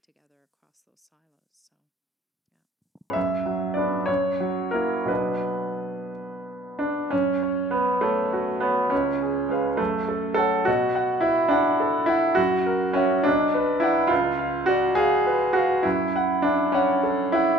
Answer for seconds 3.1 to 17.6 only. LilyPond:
\new Staff \with { instrumentName = "Grand piano" } { \time 6/8 \key b \minor \tempo 4. = 68 << { fis,8 fis8 <b d'>8 fis,8 fis8 <ais e'>8 | <b, fis b d'>2. | \key fis \minor fis,8 cis''8 b'8 cis''8 fis'8 cis''8 | cis,8 gis'8 <b' eis''>8 fis,8 a'8 <cis'' fis''>8 |
b,8 fis''8 e''8 fis''8 a'8 fis''8 | fis,8 ais'8 <e'' fis''>8 b,,8 b'8 <d'' fis''>8 | cis,8 eis''8 d''8 eis''8 b'8 eis''8 | fis,8 fis''8 e''8 fis''8 a'8 fis''8 | } \\ { e''4 d''8 cis''4 ais'8 | b'4. r4 d'8 | cis'4 b8 a4 b8 | cis'4 gis8 a4 a'8 |
fis'4 e'8 d'4 e'8 | fis'4 cis'8 d'4 e'8 | eis'4 fis'8 gis'4 fis'8 | e'4 d'8 cis'8 r8 e'8 | } >> }